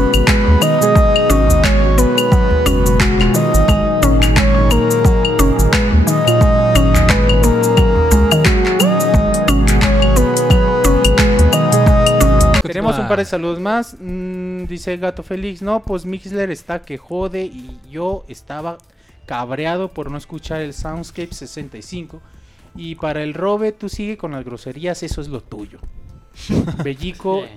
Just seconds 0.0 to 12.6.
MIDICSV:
0, 0, Header, 1, 8, 480
1, 0, Start_track
1, 0, Key_signature, 5, "minor"
1, 0, Tempo, 681818
1, 674, Time_signature, 4, 2, 24, 8
1, 8877, End_track
2, 0, Start_track
2, 0, Title_t, "Soft synth lead"
2, 0, Program_c, 0, 80
2, 0, Note_on_c, 0, 71, 108
2, 195, Note_off_c, 0, 71, 0
2, 202, Note_on_c, 0, 71, 113
2, 438, Note_on_c, 0, 75, 120
2, 449, Note_off_c, 0, 71, 0
2, 1157, Note_on_c, 0, 73, 110
2, 1167, Note_off_c, 0, 75, 0
2, 1395, Note_on_c, 0, 71, 119
2, 1405, Note_off_c, 0, 73, 0
2, 2116, Note_on_c, 0, 66, 96
2, 2126, Note_off_c, 0, 71, 0
2, 2361, Note_on_c, 0, 75, 99
2, 2371, Note_off_c, 0, 66, 0
2, 2837, Note_off_c, 0, 75, 0
2, 3083, Note_on_c, 0, 73, 102
2, 3320, Note_on_c, 0, 70, 109
2, 3331, Note_off_c, 0, 73, 0
2, 4032, Note_off_c, 0, 70, 0
2, 4036, Note_on_c, 0, 71, 108
2, 4135, Note_off_c, 0, 71, 0
2, 4286, Note_on_c, 0, 75, 118
2, 4999, Note_on_c, 0, 71, 99
2, 5009, Note_off_c, 0, 75, 0
2, 5225, Note_off_c, 0, 71, 0
2, 5229, Note_on_c, 0, 70, 108
2, 5947, Note_on_c, 0, 66, 98
2, 5957, Note_off_c, 0, 70, 0
2, 6187, Note_on_c, 0, 75, 91
2, 6198, Note_off_c, 0, 66, 0
2, 6671, Note_off_c, 0, 75, 0
2, 6914, Note_on_c, 0, 73, 92
2, 7156, Note_on_c, 0, 71, 102
2, 7167, Note_off_c, 0, 73, 0
2, 7872, Note_off_c, 0, 71, 0
2, 7876, Note_on_c, 0, 71, 98
2, 8121, Note_on_c, 0, 75, 104
2, 8131, Note_off_c, 0, 71, 0
2, 8837, Note_on_c, 0, 73, 101
2, 8847, Note_off_c, 0, 75, 0
2, 8877, Note_off_c, 0, 73, 0
2, 8877, End_track
3, 0, Start_track
3, 0, Title_t, "Analog synth pad"
3, 0, Program_c, 1, 89
3, 0, Note_on_c, 1, 51, 80
3, 0, Note_on_c, 1, 54, 78
3, 0, Note_on_c, 1, 56, 77
3, 0, Note_on_c, 1, 59, 74
3, 0, Note_on_c, 1, 68, 96
3, 2568, Note_off_c, 1, 56, 0
3, 2568, Note_off_c, 1, 59, 0
3, 2586, Note_on_c, 1, 46, 85
3, 2586, Note_on_c, 1, 63, 75
3, 4491, Note_off_c, 1, 63, 0
3, 4512, Note_on_c, 1, 61, 74
3, 6402, Note_off_c, 1, 46, 0
3, 6408, Note_off_c, 1, 51, 0
3, 6414, Note_off_c, 1, 61, 0
3, 6435, Note_on_c, 1, 51, 78
3, 6437, Note_on_c, 1, 56, 71
3, 6438, Note_on_c, 1, 59, 76
3, 8877, Note_off_c, 1, 51, 0
3, 8877, Note_off_c, 1, 54, 0
3, 8877, Note_off_c, 1, 56, 0
3, 8877, Note_off_c, 1, 59, 0
3, 8877, Note_off_c, 1, 68, 0
3, 8877, End_track
4, 0, Start_track
4, 0, Title_t, "Synth keys"
4, 0, Program_c, 2, 88
4, 0, Note_on_c, 2, 47, 82
4, 0, Note_on_c, 2, 56, 77
4, 0, Note_on_c, 2, 66, 97
4, 533, Note_off_c, 2, 47, 0
4, 540, Note_off_c, 2, 56, 0
4, 547, Note_off_c, 2, 66, 0
4, 566, Note_on_c, 2, 47, 92
4, 574, Note_on_c, 2, 56, 86
4, 581, Note_on_c, 2, 68, 108
4, 886, Note_off_c, 2, 47, 0
4, 890, Note_off_c, 2, 56, 0
4, 894, Note_off_c, 2, 68, 0
4, 905, Note_on_c, 2, 47, 86
4, 913, Note_on_c, 2, 56, 81
4, 919, Note_on_c, 2, 66, 91
4, 1256, Note_off_c, 2, 47, 0
4, 1260, Note_off_c, 2, 56, 0
4, 1263, Note_off_c, 2, 66, 0
4, 1278, Note_on_c, 2, 47, 84
4, 1292, Note_on_c, 2, 56, 71
4, 1307, Note_on_c, 2, 66, 88
4, 1846, Note_off_c, 2, 47, 0
4, 1853, Note_off_c, 2, 56, 0
4, 1860, Note_off_c, 2, 66, 0
4, 1863, Note_on_c, 2, 47, 91
4, 1870, Note_on_c, 2, 56, 92
4, 1877, Note_on_c, 2, 66, 98
4, 1975, Note_off_c, 2, 47, 0
4, 1979, Note_off_c, 2, 56, 0
4, 1982, Note_off_c, 2, 66, 0
4, 2000, Note_on_c, 2, 47, 94
4, 2006, Note_on_c, 2, 56, 83
4, 2013, Note_on_c, 2, 66, 96
4, 2214, Note_off_c, 2, 47, 0
4, 2217, Note_off_c, 2, 56, 0
4, 2220, Note_off_c, 2, 66, 0
4, 2244, Note_on_c, 2, 47, 93
4, 2251, Note_on_c, 2, 56, 93
4, 2256, Note_on_c, 2, 65, 106
4, 2375, Note_off_c, 2, 47, 0
4, 2378, Note_off_c, 2, 56, 0
4, 2381, Note_off_c, 2, 65, 0
4, 2824, Note_on_c, 2, 46, 93
4, 2830, Note_on_c, 2, 54, 84
4, 2838, Note_on_c, 2, 63, 92
4, 3176, Note_off_c, 2, 46, 0
4, 3179, Note_off_c, 2, 54, 0
4, 3183, Note_off_c, 2, 63, 0
4, 3196, Note_on_c, 2, 46, 82
4, 3211, Note_on_c, 2, 54, 78
4, 3226, Note_on_c, 2, 63, 96
4, 4372, Note_off_c, 2, 46, 0
4, 4379, Note_off_c, 2, 54, 0
4, 4386, Note_off_c, 2, 63, 0
4, 4405, Note_on_c, 2, 46, 91
4, 4413, Note_on_c, 2, 54, 89
4, 4419, Note_on_c, 2, 65, 105
4, 4725, Note_off_c, 2, 46, 0
4, 4730, Note_off_c, 2, 54, 0
4, 4733, Note_off_c, 2, 65, 0
4, 4745, Note_on_c, 2, 46, 86
4, 4751, Note_on_c, 2, 54, 82
4, 4758, Note_on_c, 2, 63, 89
4, 5096, Note_off_c, 2, 46, 0
4, 5099, Note_off_c, 2, 54, 0
4, 5102, Note_off_c, 2, 63, 0
4, 5123, Note_on_c, 2, 46, 78
4, 5136, Note_on_c, 2, 54, 74
4, 5152, Note_on_c, 2, 63, 88
4, 5689, Note_off_c, 2, 46, 0
4, 5695, Note_off_c, 2, 54, 0
4, 5703, Note_off_c, 2, 63, 0
4, 6664, Note_on_c, 2, 47, 85
4, 6672, Note_on_c, 2, 56, 83
4, 6680, Note_on_c, 2, 66, 95
4, 7016, Note_off_c, 2, 47, 0
4, 7020, Note_off_c, 2, 56, 0
4, 7024, Note_off_c, 2, 66, 0
4, 7035, Note_on_c, 2, 47, 84
4, 7050, Note_on_c, 2, 56, 76
4, 7066, Note_on_c, 2, 66, 95
4, 8211, Note_off_c, 2, 47, 0
4, 8219, Note_off_c, 2, 56, 0
4, 8227, Note_off_c, 2, 66, 0
4, 8244, Note_on_c, 2, 47, 96
4, 8253, Note_on_c, 2, 56, 91
4, 8260, Note_on_c, 2, 68, 106
4, 8565, Note_off_c, 2, 47, 0
4, 8570, Note_off_c, 2, 56, 0
4, 8573, Note_off_c, 2, 68, 0
4, 8585, Note_on_c, 2, 47, 87
4, 8592, Note_on_c, 2, 56, 82
4, 8600, Note_on_c, 2, 66, 95
4, 8877, Note_off_c, 2, 47, 0
4, 8877, Note_off_c, 2, 56, 0
4, 8877, Note_off_c, 2, 66, 0
4, 8877, End_track
5, 0, Start_track
5, 0, Title_t, "Synth pluck"
5, 0, Program_c, 3, 84
5, 189, Note_on_c, 3, 56, 102
5, 422, Note_off_c, 3, 56, 0
5, 432, Note_on_c, 3, 51, 72
5, 513, Note_off_c, 3, 51, 0
5, 671, Note_on_c, 3, 56, 85
5, 806, Note_off_c, 3, 56, 0
5, 913, Note_on_c, 3, 61, 100
5, 993, Note_off_c, 3, 61, 0
5, 1153, Note_on_c, 3, 56, 102
5, 1383, Note_off_c, 3, 56, 0
5, 1393, Note_on_c, 3, 59, 75
5, 1623, Note_off_c, 3, 59, 0
5, 1633, Note_on_c, 3, 54, 88
5, 1767, Note_off_c, 3, 54, 0
5, 1872, Note_on_c, 3, 61, 101
5, 1953, Note_off_c, 3, 61, 0
5, 2112, Note_on_c, 3, 56, 102
5, 2343, Note_off_c, 3, 56, 0
5, 2352, Note_on_c, 3, 51, 67
5, 2433, Note_off_c, 3, 51, 0
5, 2593, Note_on_c, 3, 56, 85
5, 2727, Note_off_c, 3, 56, 0
5, 2836, Note_on_c, 3, 61, 109
5, 2915, Note_off_c, 3, 61, 0
5, 3072, Note_on_c, 3, 56, 101
5, 3303, Note_off_c, 3, 56, 0
5, 3315, Note_on_c, 3, 58, 80
5, 3545, Note_off_c, 3, 58, 0
5, 3552, Note_on_c, 3, 54, 86
5, 3686, Note_off_c, 3, 54, 0
5, 3795, Note_on_c, 3, 61, 105
5, 3874, Note_off_c, 3, 61, 0
5, 4034, Note_on_c, 3, 56, 109
5, 4264, Note_off_c, 3, 56, 0
5, 4273, Note_on_c, 3, 51, 69
5, 4353, Note_off_c, 3, 51, 0
5, 4513, Note_on_c, 3, 56, 84
5, 4647, Note_off_c, 3, 56, 0
5, 4755, Note_on_c, 3, 61, 107
5, 4835, Note_off_c, 3, 61, 0
5, 4995, Note_on_c, 3, 56, 96
5, 5225, Note_off_c, 3, 56, 0
5, 5235, Note_on_c, 3, 58, 83
5, 5465, Note_off_c, 3, 58, 0
5, 5474, Note_on_c, 3, 54, 85
5, 5607, Note_off_c, 3, 54, 0
5, 5713, Note_on_c, 3, 56, 78
5, 5847, Note_off_c, 3, 56, 0
5, 5856, Note_on_c, 3, 51, 97
5, 5950, Note_off_c, 3, 51, 0
5, 5955, Note_on_c, 3, 56, 78
5, 6081, Note_off_c, 3, 56, 0
5, 6197, Note_on_c, 3, 54, 72
5, 6329, Note_off_c, 3, 54, 0
5, 6436, Note_on_c, 3, 56, 82
5, 6568, Note_off_c, 3, 56, 0
5, 6674, Note_on_c, 3, 61, 113
5, 6754, Note_off_c, 3, 61, 0
5, 6914, Note_on_c, 3, 56, 101
5, 7144, Note_off_c, 3, 56, 0
5, 7154, Note_on_c, 3, 59, 79
5, 7384, Note_off_c, 3, 59, 0
5, 7395, Note_on_c, 3, 54, 88
5, 7528, Note_off_c, 3, 54, 0
5, 7635, Note_on_c, 3, 61, 99
5, 7715, Note_off_c, 3, 61, 0
5, 7875, Note_on_c, 3, 56, 101
5, 8104, Note_off_c, 3, 56, 0
5, 8114, Note_on_c, 3, 51, 74
5, 8194, Note_off_c, 3, 51, 0
5, 8356, Note_on_c, 3, 56, 86
5, 8488, Note_off_c, 3, 56, 0
5, 8592, Note_on_c, 3, 61, 106
5, 8673, Note_off_c, 3, 61, 0
5, 8834, Note_on_c, 3, 56, 107
5, 8877, Note_off_c, 3, 56, 0
5, 8877, End_track
6, 0, Start_track
6, 0, Title_t, "Analog synth bass"
6, 0, Program_c, 4, 38
6, 96, Note_on_c, 4, 32, 85
6, 156, Note_off_c, 4, 32, 0
6, 335, Note_on_c, 4, 39, 99
6, 395, Note_off_c, 4, 39, 0
6, 912, Note_on_c, 4, 32, 86
6, 1445, Note_off_c, 4, 32, 0
6, 1870, Note_on_c, 4, 30, 74
6, 2252, Note_on_c, 4, 27, 92
6, 2263, Note_off_c, 4, 30, 0
6, 2313, Note_off_c, 4, 27, 0
6, 2492, Note_on_c, 4, 32, 85
6, 2553, Note_off_c, 4, 32, 0
6, 2591, Note_on_c, 4, 32, 97
6, 2677, Note_off_c, 4, 32, 0
6, 2833, Note_on_c, 4, 32, 86
6, 3365, Note_off_c, 4, 32, 0
6, 3793, Note_on_c, 4, 30, 81
6, 3878, Note_off_c, 4, 30, 0
6, 3930, Note_on_c, 4, 32, 82
6, 3993, Note_off_c, 4, 32, 0
6, 4172, Note_on_c, 4, 39, 93
6, 4233, Note_off_c, 4, 39, 0
6, 4752, Note_on_c, 4, 32, 90
6, 5284, Note_off_c, 4, 32, 0
6, 5713, Note_on_c, 4, 37, 78
6, 5798, Note_off_c, 4, 37, 0
6, 6432, Note_on_c, 4, 32, 94
6, 6518, Note_off_c, 4, 32, 0
6, 6673, Note_on_c, 4, 32, 88
6, 7205, Note_off_c, 4, 32, 0
6, 7634, Note_on_c, 4, 30, 78
6, 7719, Note_off_c, 4, 30, 0
6, 7775, Note_on_c, 4, 32, 84
6, 7835, Note_off_c, 4, 32, 0
6, 8017, Note_on_c, 4, 39, 101
6, 8076, Note_off_c, 4, 39, 0
6, 8598, Note_on_c, 4, 32, 95
6, 8877, Note_off_c, 4, 32, 0
6, 8877, End_track
7, 0, Start_track
7, 0, Title_t, "Udu"
7, 1048, Note_on_c, 9, 64, 83
7, 1119, Note_off_c, 9, 64, 0
7, 1766, Note_on_c, 9, 64, 90
7, 1837, Note_off_c, 9, 64, 0
7, 1868, Note_on_c, 9, 64, 79
7, 1938, Note_off_c, 9, 64, 0
7, 4893, Note_on_c, 9, 64, 85
7, 4963, Note_off_c, 9, 64, 0
7, 5605, Note_on_c, 9, 64, 79
7, 5675, Note_off_c, 9, 64, 0
7, 5712, Note_on_c, 9, 64, 91
7, 5783, Note_off_c, 9, 64, 0
7, 8731, Note_on_c, 9, 64, 75
7, 8801, Note_off_c, 9, 64, 0
7, 8877, End_track
8, 0, Start_track
8, 0, Title_t, "Drums"
8, 97, Note_on_c, 9, 75, 81
8, 98, Note_on_c, 9, 69, 44
8, 167, Note_off_c, 9, 75, 0
8, 168, Note_off_c, 9, 69, 0
8, 193, Note_on_c, 9, 36, 112
8, 197, Note_on_c, 9, 39, 110
8, 198, Note_on_c, 9, 69, 34
8, 263, Note_off_c, 9, 36, 0
8, 268, Note_off_c, 9, 39, 0
8, 269, Note_off_c, 9, 69, 0
8, 435, Note_on_c, 9, 75, 76
8, 436, Note_on_c, 9, 69, 75
8, 506, Note_off_c, 9, 75, 0
8, 507, Note_off_c, 9, 69, 0
8, 576, Note_on_c, 9, 69, 42
8, 646, Note_off_c, 9, 69, 0
8, 673, Note_on_c, 9, 36, 113
8, 678, Note_on_c, 9, 69, 35
8, 743, Note_off_c, 9, 36, 0
8, 748, Note_off_c, 9, 69, 0
8, 814, Note_on_c, 9, 75, 77
8, 885, Note_off_c, 9, 75, 0
8, 917, Note_on_c, 9, 69, 79
8, 987, Note_off_c, 9, 69, 0
8, 1058, Note_on_c, 9, 69, 49
8, 1129, Note_off_c, 9, 69, 0
8, 1151, Note_on_c, 9, 36, 110
8, 1158, Note_on_c, 9, 39, 96
8, 1158, Note_on_c, 9, 75, 70
8, 1159, Note_on_c, 9, 69, 32
8, 1222, Note_off_c, 9, 36, 0
8, 1229, Note_off_c, 9, 39, 0
8, 1229, Note_off_c, 9, 75, 0
8, 1230, Note_off_c, 9, 69, 0
8, 1397, Note_on_c, 9, 69, 78
8, 1468, Note_off_c, 9, 69, 0
8, 1534, Note_on_c, 9, 75, 80
8, 1535, Note_on_c, 9, 69, 46
8, 1604, Note_off_c, 9, 75, 0
8, 1606, Note_off_c, 9, 69, 0
8, 1631, Note_on_c, 9, 36, 108
8, 1637, Note_on_c, 9, 69, 33
8, 1702, Note_off_c, 9, 36, 0
8, 1707, Note_off_c, 9, 69, 0
8, 1876, Note_on_c, 9, 75, 77
8, 1877, Note_on_c, 9, 69, 85
8, 1946, Note_off_c, 9, 75, 0
8, 1947, Note_off_c, 9, 69, 0
8, 2016, Note_on_c, 9, 69, 52
8, 2086, Note_off_c, 9, 69, 0
8, 2111, Note_on_c, 9, 36, 114
8, 2116, Note_on_c, 9, 39, 107
8, 2117, Note_on_c, 9, 69, 37
8, 2182, Note_off_c, 9, 36, 0
8, 2187, Note_off_c, 9, 39, 0
8, 2188, Note_off_c, 9, 69, 0
8, 2257, Note_on_c, 9, 39, 29
8, 2257, Note_on_c, 9, 75, 72
8, 2327, Note_off_c, 9, 39, 0
8, 2327, Note_off_c, 9, 75, 0
8, 2355, Note_on_c, 9, 69, 80
8, 2425, Note_off_c, 9, 69, 0
8, 2496, Note_on_c, 9, 69, 45
8, 2566, Note_off_c, 9, 69, 0
8, 2592, Note_on_c, 9, 36, 108
8, 2595, Note_on_c, 9, 75, 72
8, 2597, Note_on_c, 9, 69, 34
8, 2662, Note_off_c, 9, 36, 0
8, 2666, Note_off_c, 9, 75, 0
8, 2667, Note_off_c, 9, 69, 0
8, 2836, Note_on_c, 9, 69, 78
8, 2906, Note_off_c, 9, 69, 0
8, 2976, Note_on_c, 9, 39, 30
8, 2976, Note_on_c, 9, 75, 81
8, 2977, Note_on_c, 9, 69, 44
8, 3046, Note_off_c, 9, 39, 0
8, 3046, Note_off_c, 9, 75, 0
8, 3047, Note_off_c, 9, 69, 0
8, 3072, Note_on_c, 9, 36, 108
8, 3077, Note_on_c, 9, 39, 98
8, 3078, Note_on_c, 9, 69, 34
8, 3143, Note_off_c, 9, 36, 0
8, 3147, Note_off_c, 9, 39, 0
8, 3149, Note_off_c, 9, 69, 0
8, 3315, Note_on_c, 9, 75, 70
8, 3316, Note_on_c, 9, 69, 74
8, 3385, Note_off_c, 9, 75, 0
8, 3387, Note_off_c, 9, 69, 0
8, 3455, Note_on_c, 9, 69, 47
8, 3526, Note_off_c, 9, 69, 0
8, 3552, Note_on_c, 9, 36, 113
8, 3557, Note_on_c, 9, 69, 34
8, 3623, Note_off_c, 9, 36, 0
8, 3627, Note_off_c, 9, 69, 0
8, 3694, Note_on_c, 9, 75, 70
8, 3764, Note_off_c, 9, 75, 0
8, 3797, Note_on_c, 9, 69, 85
8, 3868, Note_off_c, 9, 69, 0
8, 3938, Note_on_c, 9, 69, 52
8, 4009, Note_off_c, 9, 69, 0
8, 4033, Note_on_c, 9, 36, 115
8, 4038, Note_on_c, 9, 39, 105
8, 4038, Note_on_c, 9, 75, 76
8, 4040, Note_on_c, 9, 69, 36
8, 4103, Note_off_c, 9, 36, 0
8, 4109, Note_off_c, 9, 39, 0
8, 4109, Note_off_c, 9, 75, 0
8, 4110, Note_off_c, 9, 69, 0
8, 4278, Note_on_c, 9, 69, 83
8, 4348, Note_off_c, 9, 69, 0
8, 4418, Note_on_c, 9, 75, 68
8, 4419, Note_on_c, 9, 69, 45
8, 4488, Note_off_c, 9, 75, 0
8, 4490, Note_off_c, 9, 69, 0
8, 4512, Note_on_c, 9, 36, 109
8, 4517, Note_on_c, 9, 69, 35
8, 4583, Note_off_c, 9, 36, 0
8, 4587, Note_off_c, 9, 69, 0
8, 4756, Note_on_c, 9, 75, 74
8, 4757, Note_on_c, 9, 69, 83
8, 4826, Note_off_c, 9, 75, 0
8, 4828, Note_off_c, 9, 69, 0
8, 4896, Note_on_c, 9, 39, 29
8, 4897, Note_on_c, 9, 69, 49
8, 4966, Note_off_c, 9, 39, 0
8, 4967, Note_off_c, 9, 69, 0
8, 4992, Note_on_c, 9, 36, 98
8, 4996, Note_on_c, 9, 39, 89
8, 4997, Note_on_c, 9, 69, 31
8, 5063, Note_off_c, 9, 36, 0
8, 5066, Note_off_c, 9, 39, 0
8, 5068, Note_off_c, 9, 69, 0
8, 5135, Note_on_c, 9, 75, 81
8, 5205, Note_off_c, 9, 75, 0
8, 5235, Note_on_c, 9, 69, 75
8, 5305, Note_off_c, 9, 69, 0
8, 5374, Note_on_c, 9, 69, 45
8, 5444, Note_off_c, 9, 69, 0
8, 5471, Note_on_c, 9, 75, 71
8, 5472, Note_on_c, 9, 69, 33
8, 5473, Note_on_c, 9, 36, 108
8, 5542, Note_off_c, 9, 75, 0
8, 5543, Note_off_c, 9, 36, 0
8, 5543, Note_off_c, 9, 69, 0
8, 5713, Note_on_c, 9, 69, 80
8, 5783, Note_off_c, 9, 69, 0
8, 5853, Note_on_c, 9, 75, 82
8, 5855, Note_on_c, 9, 69, 49
8, 5924, Note_off_c, 9, 75, 0
8, 5925, Note_off_c, 9, 69, 0
8, 5952, Note_on_c, 9, 39, 103
8, 5953, Note_on_c, 9, 36, 110
8, 5954, Note_on_c, 9, 69, 36
8, 6023, Note_off_c, 9, 36, 0
8, 6023, Note_off_c, 9, 39, 0
8, 6024, Note_off_c, 9, 69, 0
8, 6094, Note_on_c, 9, 39, 30
8, 6165, Note_off_c, 9, 39, 0
8, 6194, Note_on_c, 9, 75, 72
8, 6196, Note_on_c, 9, 69, 78
8, 6265, Note_off_c, 9, 75, 0
8, 6266, Note_off_c, 9, 69, 0
8, 6338, Note_on_c, 9, 69, 47
8, 6408, Note_off_c, 9, 69, 0
8, 6433, Note_on_c, 9, 36, 106
8, 6438, Note_on_c, 9, 69, 33
8, 6503, Note_off_c, 9, 36, 0
8, 6508, Note_off_c, 9, 69, 0
8, 6576, Note_on_c, 9, 46, 43
8, 6646, Note_off_c, 9, 46, 0
8, 6676, Note_on_c, 9, 75, 75
8, 6678, Note_on_c, 9, 69, 80
8, 6747, Note_off_c, 9, 75, 0
8, 6748, Note_off_c, 9, 69, 0
8, 6817, Note_on_c, 9, 39, 31
8, 6817, Note_on_c, 9, 46, 57
8, 6818, Note_on_c, 9, 69, 46
8, 6887, Note_off_c, 9, 39, 0
8, 6887, Note_off_c, 9, 46, 0
8, 6889, Note_off_c, 9, 69, 0
8, 6913, Note_on_c, 9, 36, 98
8, 6915, Note_on_c, 9, 39, 88
8, 6916, Note_on_c, 9, 69, 33
8, 6983, Note_off_c, 9, 36, 0
8, 6985, Note_off_c, 9, 39, 0
8, 6986, Note_off_c, 9, 69, 0
8, 7056, Note_on_c, 9, 75, 80
8, 7126, Note_off_c, 9, 75, 0
8, 7157, Note_on_c, 9, 69, 74
8, 7227, Note_off_c, 9, 69, 0
8, 7298, Note_on_c, 9, 46, 54
8, 7300, Note_on_c, 9, 69, 45
8, 7369, Note_off_c, 9, 46, 0
8, 7370, Note_off_c, 9, 69, 0
8, 7392, Note_on_c, 9, 36, 102
8, 7396, Note_on_c, 9, 75, 76
8, 7397, Note_on_c, 9, 69, 34
8, 7463, Note_off_c, 9, 36, 0
8, 7466, Note_off_c, 9, 75, 0
8, 7468, Note_off_c, 9, 69, 0
8, 7635, Note_on_c, 9, 69, 80
8, 7705, Note_off_c, 9, 69, 0
8, 7776, Note_on_c, 9, 46, 57
8, 7776, Note_on_c, 9, 75, 87
8, 7777, Note_on_c, 9, 69, 49
8, 7846, Note_off_c, 9, 46, 0
8, 7846, Note_off_c, 9, 75, 0
8, 7848, Note_off_c, 9, 69, 0
8, 7873, Note_on_c, 9, 36, 110
8, 7875, Note_on_c, 9, 39, 96
8, 7877, Note_on_c, 9, 69, 34
8, 7943, Note_off_c, 9, 36, 0
8, 7946, Note_off_c, 9, 39, 0
8, 7947, Note_off_c, 9, 69, 0
8, 8017, Note_on_c, 9, 46, 39
8, 8088, Note_off_c, 9, 46, 0
8, 8115, Note_on_c, 9, 75, 73
8, 8117, Note_on_c, 9, 69, 76
8, 8186, Note_off_c, 9, 75, 0
8, 8187, Note_off_c, 9, 69, 0
8, 8254, Note_on_c, 9, 46, 50
8, 8255, Note_on_c, 9, 69, 44
8, 8324, Note_off_c, 9, 46, 0
8, 8326, Note_off_c, 9, 69, 0
8, 8352, Note_on_c, 9, 36, 104
8, 8357, Note_on_c, 9, 69, 31
8, 8422, Note_off_c, 9, 36, 0
8, 8427, Note_off_c, 9, 69, 0
8, 8494, Note_on_c, 9, 46, 47
8, 8494, Note_on_c, 9, 75, 83
8, 8564, Note_off_c, 9, 46, 0
8, 8564, Note_off_c, 9, 75, 0
8, 8595, Note_on_c, 9, 69, 78
8, 8666, Note_off_c, 9, 69, 0
8, 8734, Note_on_c, 9, 46, 57
8, 8736, Note_on_c, 9, 69, 45
8, 8805, Note_off_c, 9, 46, 0
8, 8806, Note_off_c, 9, 69, 0
8, 8832, Note_on_c, 9, 36, 91
8, 8835, Note_on_c, 9, 39, 91
8, 8835, Note_on_c, 9, 75, 76
8, 8837, Note_on_c, 9, 69, 30
8, 8877, Note_off_c, 9, 36, 0
8, 8877, Note_off_c, 9, 39, 0
8, 8877, Note_off_c, 9, 69, 0
8, 8877, Note_off_c, 9, 75, 0
8, 8877, End_track
0, 0, End_of_file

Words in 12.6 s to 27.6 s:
Tenemos un par de saludos más. Mm, dice Gato Félix. No, pues Mixler está que jode. Y yo estaba cabreado por no escuchar el Soundscape 65. Y para el Robe, tú sigue con las groserías. Eso es lo tuyo. Bellico.